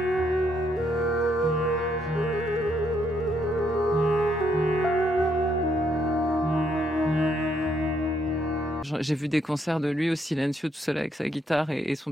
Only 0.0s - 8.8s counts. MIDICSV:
0, 0, Header, 1, 4, 480
1, 0, Start_track
1, 0, Key_signature, -6, "minor"
1, 0, Tempo, 500000
1, 8474, End_track
2, 0, Start_track
2, 0, Title_t, "Tine electric piano"
2, 0, Program_c, 0, 4
2, 4651, Note_on_c, 0, 77, 61
2, 8474, Note_off_c, 0, 77, 0
2, 8474, End_track
3, 0, Start_track
3, 0, Title_t, "Alto flute"
3, 0, Program_c, 1, 73
3, 0, Note_on_c, 1, 66, 85
3, 739, Note_on_c, 1, 70, 86
3, 753, Note_off_c, 1, 66, 0
3, 1800, Note_off_c, 1, 70, 0
3, 2064, Note_on_c, 1, 68, 65
3, 2147, Note_on_c, 1, 70, 70
3, 2161, Note_off_c, 1, 68, 0
3, 2237, Note_on_c, 1, 68, 68
3, 2251, Note_off_c, 1, 70, 0
3, 2307, Note_on_c, 1, 70, 67
3, 2322, Note_off_c, 1, 68, 0
3, 2376, Note_on_c, 1, 68, 68
3, 2391, Note_off_c, 1, 70, 0
3, 2459, Note_on_c, 1, 70, 71
3, 2473, Note_off_c, 1, 68, 0
3, 2510, Note_on_c, 1, 68, 66
3, 2525, Note_off_c, 1, 70, 0
3, 2591, Note_on_c, 1, 70, 64
3, 2606, Note_off_c, 1, 68, 0
3, 2672, Note_on_c, 1, 68, 65
3, 2686, Note_off_c, 1, 70, 0
3, 2736, Note_on_c, 1, 70, 65
3, 2750, Note_off_c, 1, 68, 0
3, 2823, Note_on_c, 1, 68, 63
3, 2837, Note_off_c, 1, 70, 0
3, 2922, Note_on_c, 1, 70, 60
3, 2936, Note_off_c, 1, 68, 0
3, 2987, Note_on_c, 1, 68, 64
3, 3001, Note_off_c, 1, 70, 0
3, 3075, Note_on_c, 1, 70, 69
3, 3089, Note_off_c, 1, 68, 0
3, 3144, Note_on_c, 1, 68, 71
3, 3158, Note_off_c, 1, 70, 0
3, 3190, Note_on_c, 1, 70, 65
3, 3204, Note_off_c, 1, 68, 0
3, 3297, Note_on_c, 1, 68, 65
3, 3311, Note_off_c, 1, 70, 0
3, 3378, Note_on_c, 1, 70, 72
3, 3392, Note_off_c, 1, 68, 0
3, 3445, Note_on_c, 1, 68, 75
3, 3460, Note_off_c, 1, 70, 0
3, 3547, Note_on_c, 1, 70, 68
3, 3562, Note_off_c, 1, 68, 0
3, 3596, Note_on_c, 1, 68, 90
3, 3611, Note_off_c, 1, 70, 0
3, 4230, Note_on_c, 1, 66, 86
3, 4245, Note_off_c, 1, 68, 0
3, 5405, Note_on_c, 1, 63, 75
3, 5420, Note_off_c, 1, 66, 0
3, 8474, Note_off_c, 1, 63, 0
3, 8474, End_track
4, 0, Start_track
4, 0, Title_t, "Tanpura"
4, 0, Program_c, 2, 104
4, 0, Note_on_c, 2, 39, 51
4, 0, Note_on_c, 2, 46, 54
4, 0, Note_on_c, 2, 51, 52
4, 161, Note_off_c, 2, 39, 0
4, 165, Note_on_c, 2, 39, 52
4, 747, Note_off_c, 2, 46, 0
4, 751, Note_on_c, 2, 46, 58
4, 1358, Note_off_c, 2, 51, 0
4, 1358, Note_on_c, 2, 51, 51
4, 1968, Note_off_c, 2, 51, 0
4, 1968, Note_on_c, 2, 51, 52
4, 2551, Note_off_c, 2, 39, 0
4, 2554, Note_on_c, 2, 39, 55
4, 3159, Note_off_c, 2, 46, 0
4, 3163, Note_on_c, 2, 46, 54
4, 3755, Note_off_c, 2, 51, 0
4, 3755, Note_on_c, 2, 51, 54
4, 4338, Note_off_c, 2, 51, 0
4, 4338, Note_on_c, 2, 51, 53
4, 4953, Note_off_c, 2, 39, 0
4, 4957, Note_on_c, 2, 39, 52
4, 5532, Note_off_c, 2, 46, 0
4, 5536, Note_on_c, 2, 46, 54
4, 6157, Note_off_c, 2, 51, 0
4, 6157, Note_on_c, 2, 51, 53
4, 6761, Note_off_c, 2, 51, 0
4, 6761, Note_on_c, 2, 51, 57
4, 7339, Note_off_c, 2, 39, 0
4, 7343, Note_on_c, 2, 39, 52
4, 7932, Note_off_c, 2, 46, 0
4, 7936, Note_on_c, 2, 46, 50
4, 8474, Note_off_c, 2, 39, 0
4, 8474, Note_off_c, 2, 46, 0
4, 8474, Note_off_c, 2, 51, 0
4, 8474, End_track
0, 0, End_of_file